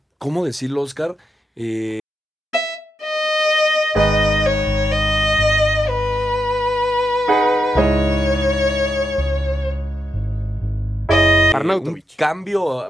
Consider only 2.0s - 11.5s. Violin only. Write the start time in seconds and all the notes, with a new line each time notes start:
2.54 E5
3.03 D#5
3.97 D#5
4.46 C#5
4.92 D#5
5.88 B4
7.78 C#5
11.11 D#5